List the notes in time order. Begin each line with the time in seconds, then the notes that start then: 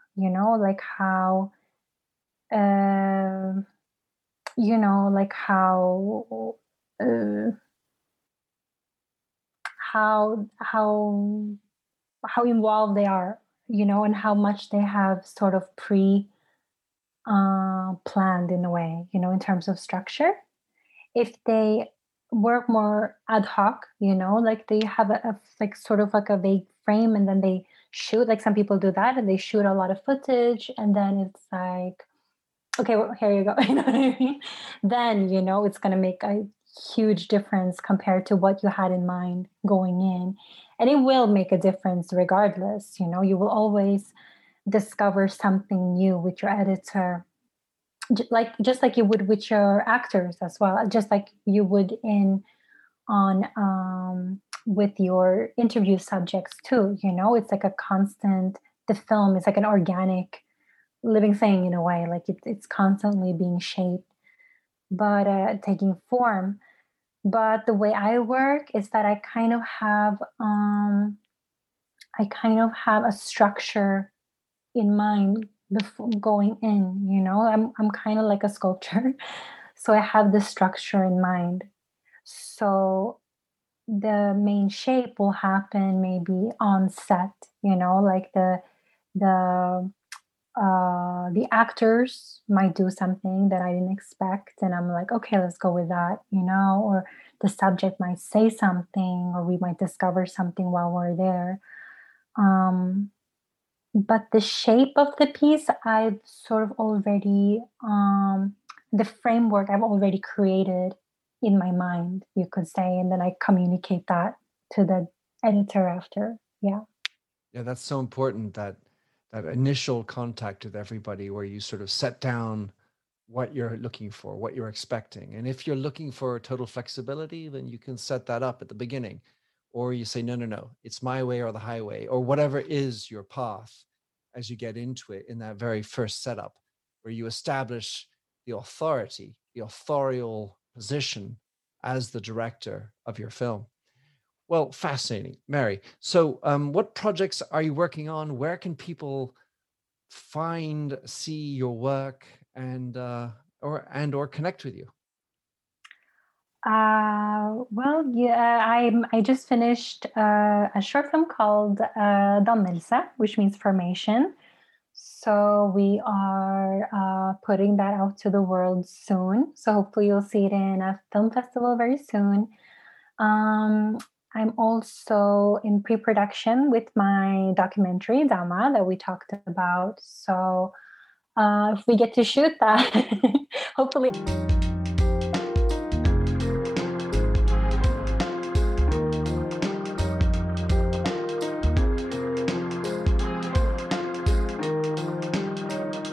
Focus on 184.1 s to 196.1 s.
Already playing: D#3 F3 G3
184.14 closed hi-hat
184.26 F2 D#4 C#5, closed hi-hat, tambourine
184.49 kick, closed hi-hat
184.62 closed hi-hat
184.86 closed hi-hat
184.98 G4 C5, kick, closed hi-hat, tambourine
185.21 closed hi-hat
185.33 F4 A#4, snare, closed hi-hat
185.56 kick, closed hi-hat
185.69 D#4, closed hi-hat, tambourine
185.92 D#2, closed hi-hat
186.04 F1 F2 F3 F4 G#4 C5, kick, closed hi-hat
186.27 closed hi-hat
186.40 C3 A#4, closed hi-hat, tambourine
186.65 closed hi-hat
186.76 F3, snare, closed hi-hat
187.00 closed hi-hat
187.12 G#1 G#3 C5, closed hi-hat, tambourine
187.35 kick, closed hi-hat
187.47 F3 C4 G#4, closed hi-hat
187.71 closed hi-hat
187.81 C5, kick, closed hi-hat, tambourine
188.07 closed hi-hat
188.20 F4, snare, closed hi-hat
188.43 closed hi-hat
188.55 G#3, kick, closed hi-hat, tambourine
188.78 C#2, closed hi-hat
188.88 D#2 D#3 D#4 F4 G4 A#4
188.92 closed hi-hat
189.13 closed hi-hat
189.25 F3 C5, closed hi-hat, tambourine
189.51 closed hi-hat
189.62 G3, snare, closed hi-hat
189.85 closed hi-hat
189.98 F2 D#4 C#5, closed hi-hat, tambourine
190.21 kick, closed hi-hat
190.34 closed hi-hat
190.57 closed hi-hat
190.69 G4 C5, kick, closed hi-hat, tambourine
190.93 closed hi-hat
191.04 F4 A#4, snare, closed hi-hat
191.29 closed hi-hat
191.41 D#4, closed hi-hat, tambourine
191.63 D#2, closed hi-hat
191.76 F2 F3 G#4 C5, kick, closed hi-hat
191.98 closed hi-hat
192.10 C3 A#4, closed hi-hat, tambourine
192.37 closed hi-hat
192.48 F3, snare, closed hi-hat
192.71 closed hi-hat
192.84 G#3 C5, closed hi-hat, tambourine
193.07 kick, closed hi-hat
193.19 F3 C4 G#4, closed hi-hat
193.43 closed hi-hat
193.53 C5, kick, closed hi-hat, tambourine
193.78 closed hi-hat
193.91 F4, snare, closed hi-hat
194.14 closed hi-hat
194.26 G#3, kick, closed hi-hat, tambourine
194.49 closed hi-hat
194.59 D#3 D#4 G4 A#4
194.63 closed hi-hat
194.84 closed hi-hat
194.97 F3 C5, closed hi-hat, tambourine
195.22 closed hi-hat
195.34 G3, snare, closed hi-hat
195.57 closed hi-hat
195.69 D#4 C#5, closed hi-hat, tambourine
195.93 closed hi-hat
196.05 closed hi-hat